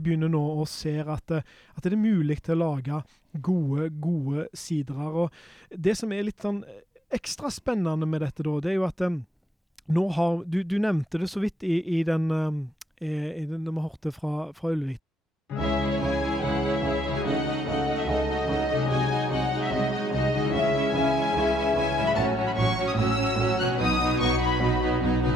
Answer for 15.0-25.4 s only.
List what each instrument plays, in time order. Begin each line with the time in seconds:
15.49 harp C#3 G#3 G#4
15.56 french horn section E3 G#4, harp E5, violin section E5
15.60 double bass section C#2, cello section C#3, viola section G#3 E4, violin section G#4 C#5
15.81 viola section G#3 E4, violin section G#4 C#5
15.92 violin section C#5
16.01 double bass section C#2, cello section C#3, viola section G#3 E4, violin section G#4 C#5 G#5
16.22 viola section G#3 E4, violin section G#4 C#5
16.42 double bass section C#2, cello section C#3, viola section G#3 E4, violin section G#4 C#5 F#5
16.64 viola section G#3 E4, violin section G#4 C#5
16.74 violin section E5
16.84 double bass section C#2, cello section C#3, viola section G#3 E4, violin section G#4 C#5
17.05 harp C#3, viola section G#3 E4, violin section G#4 C#5
17.12 harp A3, violin section G#5
17.16 harp F#4
17.21 harp D#5
17.26 double bass section C#2, cello section C#3, french horn section F#3 A4, viola section A3 D#4, violin section F#4 D#5 F#5
17.45 viola section A3 D#4, violin section F#4 D#5
17.67 double bass section C#2, cello section C#3, viola section A3 D#4, violin section F#4 D#5 F#5
17.87 viola section A3 D#4, violin section F#4 D#5
17.98 violin section E5
18.08 double bass section C#2, cello section C#3, viola section A3 D#4, violin section F#4 D#5
18.28 viola section A3 D#4, violin section F#4 D#5
18.48 double bass section C#2, cello section C#3, viola section A3 D#4, violin section F#4 D#5
18.68 harp C3, viola section A3 D#4, violin section F#4 D#5
18.76 harp G#3
18.81 harp F#4
18.85 cello section C3, viola section G#3, harp D#5, violin section D#5
18.89 double bass section C2, viola section D#4, violin section F#4 G#5, french horn section G#4
19.10 viola section G#3 D#4, violin section F#4 D#5
19.30 double bass section C2, cello section C3, viola section G#3 D#4, violin section F#4 D#5 F#5
19.51 viola section G#3 D#4, violin section F#4 D#5
19.63 violin section E5
19.72 double bass section C2, cello section C3, viola section G#3 D#4, violin section F#4 D#5
19.93 viola section G#3 D#4, violin section F#4 D#5
20.13 double bass section C2, cello section C3, viola section G#3 D#4, violin section F#4 D#5
20.34 harp C#3, viola section G#3 D#4, violin section F#4 D#5
20.40 harp G#3
20.44 harp E4
20.49 harp C#5
20.54 double bass section C#2, cello section C#3, french horn section E3, viola section G#3 C#4, violin section E4 E5
20.74 viola section G#3 C#4, violin section E4 E5
20.94 double bass section C#2, cello section C#3, viola section G#3 C#4, violin section E4 E5 G#5
21.15 viola section G#3 C#4, violin section E4 E5
21.35 double bass section C#2, cello section C#3, viola section G#3 C#4, violin section E4 E5
21.56 viola section G#3 C#4, violin section E4 E5
21.75 double bass section C#2, cello section C#3, viola section G#3 C#4, violin section E4 E5 G#5
21.97 harp A2, viola section G#3 C#4, violin section E4 E5
22.03 harp F#3, violin section B5
22.07 harp F#4
22.12 french horn section F#3 F#4, harp C#5
22.16 double bass section A1, cello section A2, viola section F#3 C#4, violin section F#4 C#5 A5
22.36 viola section F#3 C#4, violin section F#4 C#5
22.47 violin section B5
22.57 double bass section A1, cello section A2, viola section F#3 C#4, violin section F#4 C#5 C#6
22.76 viola section F#3 C#4, violin section F#4 C#5
22.88 violin section D#6
22.97 double bass section A1, cello section A2, viola section F#3 C#4, violin section F#4 C#5 E6
23.17 viola section F#3 C#4, violin section F#4 C#5
23.38 double bass section A1, cello section A2, viola section F#3 C#4, violin section F#4 C#5
23.58 harp B2, viola section F#3 C#4, violin section F#4 C#5 F#6
23.66 harp F#3
23.70 harp F#4
23.75 harp B4
23.79 double bass section B1, cello section B2, viola section F#3 D#4, violin section F#4 B4 D#6
24.00 viola section F#3 D#4, violin section F#4 B4
24.19 double bass section B1, cello section B2, viola section F#3 D#4, violin section F#4 B4 C#6
24.40 viola section F#3 D#4, violin section F#4 B4 B5
24.61 double bass section B1, cello section B2, viola section F#3 D#4, violin section F#4 B4
24.81 viola section F#3 D#4, violin section F#4 B4
25.01 double bass section B1, cello section B2, viola section F#3 D#4, violin section F#4 B4
25.21 harp C#3, viola section F#3 D#4, violin section F#4 B4
25.29 harp A3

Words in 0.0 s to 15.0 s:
begynner nå å se at, eh, at det er mulig til å lage gode, gode sidrer. Og det som er litt sånn ekstra spennende med dette, da, det er jo at um, nå har Du, du nevnte det så vidt i, i den um, når vi hørte fra, fra Ulvik